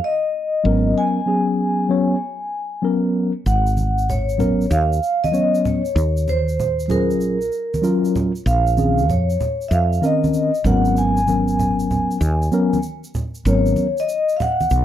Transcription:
0.04 1.00 D#5 medium
0.64 0.92 G#1 medium
0.64 1.18 F#3 medium
0.64 1.19 B3 medium
0.64 1.19 C#4 medium
0.64 1.19 A#4 medium
0.98 2.80 G#5 medium
1.26 1.88 F#3 medium
1.26 1.88 B3 medium
1.26 1.89 C#4 medium
1.26 2.17 G#4 medium
1.89 2.14 F#3 medium
1.89 2.15 B3 medium
1.89 2.15 C#4 medium
1.89 2.15 C#5 medium
2.82 3.31 F#3 medium
2.82 3.31 B3 medium
2.82 3.31 C#4 medium
2.82 3.32 A#4 medium
3.46 4.67 G#1 medium
3.46 4.11 F#5 loud
3.46 shaker medium
3.67 shaker soft
3.77 high conga soft
3.77 shaker soft
3.98 shaker soft
4.10 4.73 C#5 medium
4.10 low conga medium
4.10 shaker medium
4.29 shaker soft
4.38 4.64 F#3 medium
4.38 4.64 B3 medium
4.38 4.64 C#4 medium
4.38 4.65 A#4 medium
4.38 low conga medium
4.38 shaker soft
4.61 shaker soft
4.71 4.99 D#2 medium
4.71 5.25 F5 medium
4.71 shaker medium
4.93 shaker soft
5.03 shaker soft
5.24 5.66 D#5 medium
5.24 high conga medium
5.24 shaker soft
5.31 5.80 F#3 medium
5.31 5.81 B3 medium
5.31 5.81 C#4 medium
5.31 5.81 C#5 medium
5.31 shaker medium
5.55 shaker soft
5.65 6.30 C#5 medium
5.65 low conga medium
5.65 shaker soft
5.85 shaker soft
5.96 7.21 D#2 loud
5.96 shaker medium
6.17 shaker soft
6.28 6.85 C5 medium
6.28 high conga soft
6.28 shaker soft
6.48 shaker soft
6.60 low conga medium
6.60 shaker medium
6.79 shaker soft
6.86 7.37 F#3 medium
6.86 7.37 C#4 medium
6.86 7.37 F4 medium
6.86 6.90 C5 medium
6.86 low conga medium
6.86 shaker soft
6.90 7.38 G#4 medium
6.90 8.12 A#4 medium
7.11 shaker soft
7.21 7.49 A#1 medium
7.21 shaker medium
7.42 shaker soft
7.52 shaker soft
7.74 high conga medium
7.74 shaker soft
7.82 8.31 F#3 medium
7.82 8.31 C#4 medium
7.82 8.31 F4 medium
7.82 8.32 A#4 medium
7.82 shaker medium
8.05 shaker soft
8.16 low conga medium
8.16 shaker soft
8.35 shaker soft
8.46 9.09 A#1 loud
8.46 9.11 F5 medium
8.46 shaker medium
8.67 shaker soft
8.77 9.02 D#3 medium
8.77 9.02 C4 medium
8.77 9.02 C#4 medium
8.77 9.03 G#4 medium
8.77 high conga soft
8.77 shaker soft
8.98 shaker soft
9.09 9.36 F2 medium
9.09 9.63 C#5 medium
9.09 low conga medium
9.09 shaker soft
9.30 shaker soft
9.41 low conga medium
9.41 shaker soft
9.61 shaker soft
9.68 9.99 F2 medium
9.68 9.72 E5 medium
9.68 shaker medium
9.73 10.01 F5 medium
9.93 shaker soft
10.01 10.50 D#3 medium
10.01 10.50 C4 medium
10.01 10.50 C#4 medium
10.01 10.51 A#4 medium
10.01 10.62 D#5 medium
10.01 shaker soft
10.24 high conga medium
10.24 shaker soft
10.33 shaker medium
10.54 shaker soft
10.64 12.03 G#1 medium
10.64 11.19 F#3 medium
10.64 11.19 B3 medium
10.64 11.19 C#4 medium
10.64 11.20 A#4 medium
10.64 10.98 F#5 medium
10.64 low conga medium
10.64 shaker soft
10.85 shaker soft
10.97 12.81 G#5 loud
10.97 shaker medium
11.17 shaker soft
11.27 12.17 F#3 medium
11.27 12.17 B3 medium
11.27 12.17 C#4 medium
11.27 12.18 A#4 medium
11.27 high conga soft
11.27 shaker soft
11.48 shaker soft
11.59 low conga medium
11.59 shaker medium
11.79 shaker soft
11.91 low conga medium
11.91 shaker soft
12.11 shaker soft
12.21 12.49 D#2 medium
12.21 shaker medium
12.42 shaker soft
12.52 12.77 F#3 medium
12.52 12.77 B3 medium
12.52 12.78 C#4 medium
12.52 12.78 A#4 loud
12.52 shaker soft
12.73 high conga medium
12.73 shaker soft
12.83 shaker medium
13.04 shaker soft
13.15 low conga medium
13.15 shaker soft
13.35 shaker soft
13.45 13.73 G#1 loud
13.45 13.85 F#3 medium
13.45 13.86 B3 medium
13.45 13.86 C#4 medium
13.45 13.86 A#4 medium
13.45 13.96 C#5 medium
13.45 shaker medium
13.66 shaker soft
13.76 high conga soft
13.76 shaker soft
13.97 14.33 D#5 medium
13.97 shaker soft
14.09 shaker medium
14.29 shaker soft
14.37 14.41 F5 medium
14.37 low conga medium
14.37 shaker soft
14.42 14.84 F#5 loud
14.61 high conga medium
14.61 shaker soft
14.70 14.84 B1 medium
14.70 shaker medium

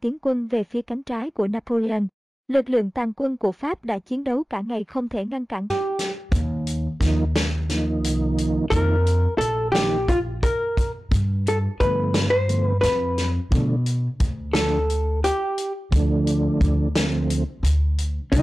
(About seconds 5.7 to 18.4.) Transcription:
5.70 6.11 G4 medium
5.99 snare soft
5.99 closed hi-hat medium
6.32 6.86 D#2 medium
6.32 kick loud
6.32 closed hi-hat medium
6.67 closed hi-hat soft
7.00 8.02 D#2 medium
7.00 7.24 D#3 medium
7.00 7.24 F3 medium
7.00 7.25 A#3 medium
7.00 7.25 D#4 medium
7.00 kick medium
7.00 snare soft
7.00 closed hi-hat medium
7.36 snare medium
7.36 closed hi-hat medium
7.69 8.65 D#3 medium
7.69 8.65 F3 medium
7.69 8.66 A#3 medium
7.69 8.66 D#4 medium
7.69 snare soft
7.69 closed hi-hat soft
8.02 8.56 C2 medium
8.02 closed hi-hat medium
8.38 closed hi-hat soft
8.70 9.25 F2 medium
8.70 8.95 D#3 medium
8.70 8.96 F3 soft
8.70 8.96 A#3 soft
8.70 8.96 D#4 medium
8.70 9.38 A#4 medium
8.70 kick medium
8.70 closed hi-hat medium
9.07 closed hi-hat medium
9.38 10.47 A#1 medium
9.38 9.71 A4 medium
9.38 closed hi-hat medium
9.72 9.97 D#3 medium
9.72 9.97 F3 medium
9.72 9.98 A#3 soft
9.72 9.98 D#4 medium
9.72 10.08 G4 medium
9.72 snare medium
9.72 closed hi-hat medium
10.08 10.18 F4 medium
10.08 kick medium
10.08 closed hi-hat medium
10.43 10.91 A#4 medium
10.43 kick medium
10.43 closed hi-hat medium
10.77 kick medium
10.77 closed hi-hat medium
11.11 11.65 G2 medium
11.11 kick medium
11.11 closed hi-hat medium
11.47 11.57 A4 medium
11.47 closed hi-hat soft
11.80 12.84 G2 medium
11.80 12.28 D3 medium
11.80 12.28 F3 soft
11.80 12.28 A3 medium
11.80 12.29 B3 medium
11.80 12.30 B4 medium
11.80 kick medium
11.80 closed hi-hat medium
12.14 snare medium
12.14 closed hi-hat medium
12.30 12.66 C5 medium
12.48 12.73 D3 medium
12.48 12.73 F3 medium
12.48 12.73 A3 medium
12.48 12.73 B3 medium
12.48 closed hi-hat soft
12.66 12.79 B4 medium
12.81 13.37 F2 medium
12.81 13.30 B4 medium
12.81 snare soft
12.81 closed hi-hat medium
13.18 snare soft
13.18 closed hi-hat soft
13.51 14.06 B2 medium
13.51 13.75 D3 medium
13.51 13.75 F3 medium
13.51 13.76 A3 medium
13.51 13.76 D4 medium
13.51 kick loud
13.51 closed hi-hat medium
13.86 closed hi-hat soft
14.20 15.29 D2 medium
14.20 kick medium
14.20 closed hi-hat medium
14.53 14.78 D3 medium
14.53 14.79 F3 medium
14.53 14.79 A3 medium
14.53 14.79 D4 medium
14.53 15.24 A4 medium
14.53 snare medium
14.53 closed hi-hat medium
14.90 closed hi-hat soft
15.24 15.72 G4 medium
15.24 closed hi-hat medium
15.58 closed hi-hat medium
15.91 16.47 D2 medium
15.91 16.88 D3 medium
15.91 16.88 F3 medium
15.91 16.89 A3 medium
15.91 16.89 D4 medium
15.91 kick loud
15.91 closed hi-hat medium
16.27 closed hi-hat medium
16.61 17.42 D2 medium
16.61 kick medium
16.61 closed hi-hat medium
16.95 17.44 D3 medium
16.95 17.44 F3 medium
16.95 17.44 A3 medium
16.95 17.44 C4 medium
16.95 snare loud
16.95 closed hi-hat medium
17.30 closed hi-hat medium
17.63 18.18 D2 medium
17.63 closed hi-hat medium
17.98 closed hi-hat soft
18.32 18.42 C2 medium
18.32 18.42 D#3 medium
18.32 18.42 G3 medium
18.32 18.42 C4 medium
18.32 18.42 D#4 medium
18.32 18.42 D5 medium
18.32 kick medium
18.32 closed hi-hat medium

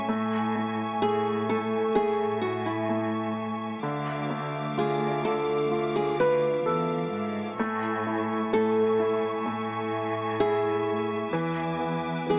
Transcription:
0.00 0.10 C#4 soft
0.00 0.10 A4 soft
0.00 7.54 E5 soft
0.00 3.79 G#5 medium
0.00 3.79 C#6 medium
0.08 0.98 A2 medium
0.08 0.54 A3 medium
0.56 1.01 A3 soft
1.02 1.91 A2 medium
1.02 1.48 A3 soft
1.02 1.49 G#4 medium
1.49 1.95 A3 soft
1.49 1.95 A4 medium
1.95 3.79 A2 medium
1.95 2.88 A3 soft
1.95 2.41 G#4 medium
2.41 2.66 F#4 medium
2.66 3.32 E4 medium
2.89 3.80 A3 soft
3.81 4.73 D2 medium
3.81 5.23 D3 medium
3.81 7.54 F5 soft
3.81 7.54 D6 medium
4.30 6.14 A3 soft
4.77 5.67 D2 medium
4.77 5.70 F4 soft
4.77 5.25 G#4 medium
5.24 7.08 D3 soft
5.24 5.91 A4 medium
5.71 6.60 D2 medium
5.71 7.54 F4 soft
5.96 6.19 G#4 medium
6.20 7.08 B4 medium
6.65 7.09 E2 medium
6.65 7.56 A4 soft
7.12 7.55 G#2 medium
7.58 8.48 A2 loud
7.58 11.30 A3 medium
7.58 8.51 A3 medium
7.58 12.38 E5 medium
7.58 12.38 G#5 medium
7.58 11.29 C#6 medium
8.07 8.98 E4 soft
8.52 9.41 A2 medium
8.52 9.44 A3 soft
8.52 9.42 A4 medium
8.99 10.39 E4 soft
9.45 11.29 A2 medium
9.45 11.29 A3 soft
10.40 11.31 E4 soft
10.40 11.29 G#4 medium
11.33 12.23 E2 medium
11.33 12.25 E3 medium
11.33 12.38 B4 medium
11.33 12.38 D6 medium
11.79 12.38 B3 soft
12.26 12.38 E2 medium
12.26 12.38 E3 soft
12.26 12.38 G#4 medium

